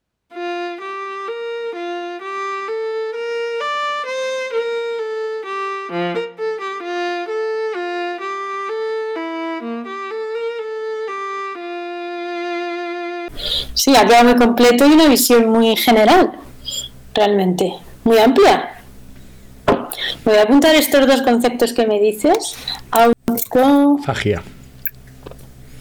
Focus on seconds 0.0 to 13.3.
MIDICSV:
0, 0, Header, 1, 2, 480
1, 0, Start_track
1, 0, Key_signature, -2, "major"
1, 0, Tempo, 943396
1, 165, Time_signature, 4, 2, 24, 8
1, 1601, Tempo, 925926
1, 3992, Key_signature, -1, "major"
1, 4961, Tempo, 963082
1, 5441, Tempo, 1022147
1, 6704, End_track
2, 0, Start_track
2, 0, Title_t, "Viola"
2, 0, Program_c, 0, 41
2, 168, Note_on_c, 0, 65, 60
2, 393, Note_off_c, 0, 65, 0
2, 414, Note_on_c, 0, 67, 48
2, 646, Note_off_c, 0, 67, 0
2, 650, Note_on_c, 0, 70, 54
2, 887, Note_off_c, 0, 70, 0
2, 894, Note_on_c, 0, 65, 51
2, 1124, Note_off_c, 0, 65, 0
2, 1129, Note_on_c, 0, 67, 60
2, 1361, Note_off_c, 0, 67, 0
2, 1363, Note_on_c, 0, 69, 53
2, 1601, Note_off_c, 0, 69, 0
2, 1602, Note_on_c, 0, 70, 64
2, 1837, Note_off_c, 0, 70, 0
2, 1838, Note_on_c, 0, 74, 61
2, 2074, Note_on_c, 0, 72, 69
2, 2078, Note_off_c, 0, 74, 0
2, 2310, Note_off_c, 0, 72, 0
2, 2318, Note_on_c, 0, 70, 64
2, 2552, Note_off_c, 0, 70, 0
2, 2554, Note_on_c, 0, 69, 63
2, 2796, Note_off_c, 0, 69, 0
2, 2797, Note_on_c, 0, 67, 58
2, 3035, Note_off_c, 0, 67, 0
2, 3038, Note_on_c, 0, 53, 73
2, 3156, Note_off_c, 0, 53, 0
2, 3160, Note_on_c, 0, 70, 55
2, 3202, Note_off_c, 0, 70, 0
2, 3280, Note_on_c, 0, 69, 59
2, 3393, Note_on_c, 0, 67, 52
2, 3396, Note_off_c, 0, 69, 0
2, 3508, Note_on_c, 0, 65, 67
2, 3512, Note_off_c, 0, 67, 0
2, 3745, Note_off_c, 0, 65, 0
2, 3750, Note_on_c, 0, 69, 65
2, 3985, Note_off_c, 0, 69, 0
2, 3988, Note_on_c, 0, 65, 75
2, 4225, Note_on_c, 0, 67, 57
2, 4229, Note_off_c, 0, 65, 0
2, 4465, Note_off_c, 0, 67, 0
2, 4473, Note_on_c, 0, 69, 63
2, 4716, Note_off_c, 0, 69, 0
2, 4718, Note_on_c, 0, 64, 57
2, 4962, Note_off_c, 0, 64, 0
2, 4962, Note_on_c, 0, 58, 56
2, 5077, Note_off_c, 0, 58, 0
2, 5078, Note_on_c, 0, 67, 50
2, 5196, Note_off_c, 0, 67, 0
2, 5197, Note_on_c, 0, 69, 57
2, 5318, Note_off_c, 0, 69, 0
2, 5323, Note_on_c, 0, 70, 51
2, 5439, Note_on_c, 0, 69, 60
2, 5442, Note_off_c, 0, 70, 0
2, 5669, Note_on_c, 0, 67, 54
2, 5673, Note_off_c, 0, 69, 0
2, 5914, Note_off_c, 0, 67, 0
2, 5915, Note_on_c, 0, 65, 57
2, 6704, Note_off_c, 0, 65, 0
2, 6704, End_track
0, 0, End_of_file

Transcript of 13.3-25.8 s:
Sí, ha quedado muy completo y una visión muy general, realmente, muy amplia. Me voy a apuntar estos dos conceptos que me dices. Fagia.